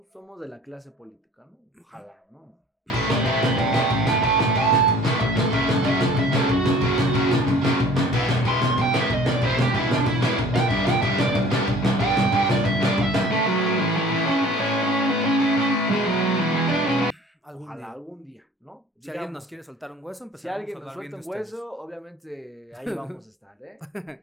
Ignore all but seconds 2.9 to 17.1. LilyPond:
<<
  \new Staff \with { instrumentName = "Lead electric guitar" } { \time 4/4 \key a \major \tempo 4 = 186 r8 <c'' e''>8 <c'' e''>8 <c'' e''>8 <e'' g''>8 <e'' g''>8 <e'' g''>8 <e'' a''>8 | <e'' a''>8 <e'' a''>8 a''4 r4 e''8 a'8 | e''8 a'8 e''8 a'8 e''8 a'8 fis'4~ | fis'2 r2 |
r4 c'''4 g''8 e''8 dis''8 d''8 | c''8 g'8 e'8 d'8 e'4 r8 g''8 | e''8 g''8 e''8 d''8 r2 | g''4. d''8 e''8 d''8 e''8 e''8 |
<a a'>8 <fis fis'>4 <e e'>8 <e e'>4 <cis' cis''>8 <b b'>8 | <cis' cis''>8. <cis' cis''>8. <b b'>8 <cis' cis''>4. r8 | <gis gis'>8 <fis fis'>4 <e e'>8 <e e'>8 <d' d''>8 <cis' cis''>8 <b b'>8 | }
  \new Staff \with { instrumentName = "Overdriven electric guitar" } { \clef bass \time 4/4 \key a \major <a, e a>8 <a, e>8 <a, e a>8 <a, e>8 <a, e>8 <a, e a>8 <a, e>8 <a, e>8 | <a, e a>8 <a, e>8 <a, e a>8 <a, e>8 <a, e>8 <a, e a>8 <a, e>8 <a, e>8 | <fis a cis'>8 <fis a>8 <fis a cis'>8 <fis a>8 <fis a>8 <fis a cis'>8 <fis a>8 <fis a>8 | <fis a cis'>8 <fis a>8 <fis a cis'>8 <fis a>8 <fis a>8 <fis a cis'>8 <fis a>8 <fis a>8 |
<e b e'>8 <e b>8 <e b e'>8 <e b>8 <e b>8 <e b e'>8 <e b>8 <e b>8 | <e b e'>8 <e b>8 <e b e'>8 <e b>8 <e b>8 <e b e'>8 <e b>8 <e b>8 | <g b d'>8 <g b>8 <g b d'>8 <g b>8 <g b>8 <g b d'>8 <g b>8 <g b>8 | <g b d'>8 <g b>8 <g b d'>8 <g b>8 <g b>8 <g b d'>8 <g b>8 <g b>8 |
r1 | r1 | r1 | }
  \new Staff \with { instrumentName = "Distorted electric guitar" } { \clef bass \time 4/4 \key a \major <a, e a>8 <a, e>8 <a, e a>8 <a, e>8 <a, e>8 <a, e a>8 <a, e>8 <a, e>8 | <a, e a>8 <a, e>8 <a, e a>8 <a, e>8 <a, e>8 <a, e a>8 <a, e>8 <a, e>8 | <fis, cis fis>8 <fis, cis>8 <fis, cis fis>8 <fis, cis>8 <fis, cis>8 <fis, cis fis>8 <fis, cis>8 <fis, cis>8 | <fis, cis fis>8 <fis, cis>8 <fis, cis fis>8 <fis, cis>8 <fis, cis>8 <fis, cis fis>8 <fis, cis>8 <fis, cis>8 |
<e, b, e>8 <e, b,>8 <e, b, e>8 <e, b,>8 <e, b,>8 <e, b, e>8 <e, b,>8 <e, b,>8 | <e, b, e>8 <e, b,>8 <e, b, e>8 <e, b,>8 <e, b,>8 <e, b, e>8 <e, b,>8 <e, b,>8 | <g, d g>8 <g, d>8 <g, d g>8 <g, d>8 <g, d>8 <g, d g>8 <g, d>8 <g, d>8 | <g, d g>8 <g, d>8 <g, d g>8 <g, d>8 <g, d>8 <g, d g>8 <g, d>8 <g, d>8 |
<a, e a>2~ <a, e a>8 <a, e a>8 <a, e a>4 | <a, e a>2~ <a, e a>8 <a, e a>8 <a, e a>4 | <e, b, e>2~ <e, b, e>8 <e, b, e>8 <e, b, e>4 | }
  \new Staff \with { instrumentName = "Picked electric bass" } { \clef bass \time 4/4 \key a \major a,,8 a,,8 a,,4 e,8 e,8 a,,8 fis,,8 | a,,8 a,,8 a,,8 a,,8 a,,4 a,,8 gis,,8 | fis,,8 fis,,8 fis,,4 cis,8 cis,8 fis,,8 e,,8 | fis,,8 fis,,8 fis,,8 fis,,8 fis,,4 fis,,8 fis,,8 |
e,,8 e,,8 e,,4 b,,8 b,,8 e,,8 d,8 | e,,8 e,,8 e,,8 e,,8 e,,4 e,,8 e,,8 | g,,8 g,,8 g,,4 d,8 d,8 g,,8 e,,8 | g,,8 g,,8 g,,8 g,,8 g,,4 g,,8 g,,8 |
r1 | r1 | r1 | }
  \new DrumStaff \with { instrumentName = "Drums" } \drummode { \time 4/4 <cymc bd>8 sn16 bd16 <bd cymr>8 sn16 bd16 <bd cymr>8 sn8 <bd cymr>8 sn8 | <bd cymr>8 sn16 bd16 <bd cymr>8 sn16 bd16 <bd cymr>8 sn8 <bd cymr>8 sn8 | <bd cymr>8 sn16 bd16 <bd cymr>8 sn16 bd16 <bd cymr>8 sn8 <bd cymr>8 sn8 | <bd cymr>8 sn16 bd16 <bd cymr>8 sn16 bd16 <bd cymr>8 sn8 <bd cymr>8 sn8 |
<cymc bd>8 sn16 bd16 <bd cymr>8 sn16 bd16 <bd cymr>8 sn8 <bd cymr>8 sn8 | <bd cymr>8 sn16 bd16 <bd cymr>8 sn16 bd16 <bd cymr>8 sn8 <bd cymr>8 sn8 | <bd cymr>8 sn16 bd16 <bd cymr>8 sn16 bd16 <bd cymr>8 sn8 <bd cymr>8 sn8 | <bd cymr>8 sn16 bd16 <bd cymr>8 sn16 bd16 <bd cymr>8 sn8 <bd cymr>8 sn8 |
r4 r4 r4 r4 | r4 r4 r4 r4 | r4 r4 r4 r4 | }
>>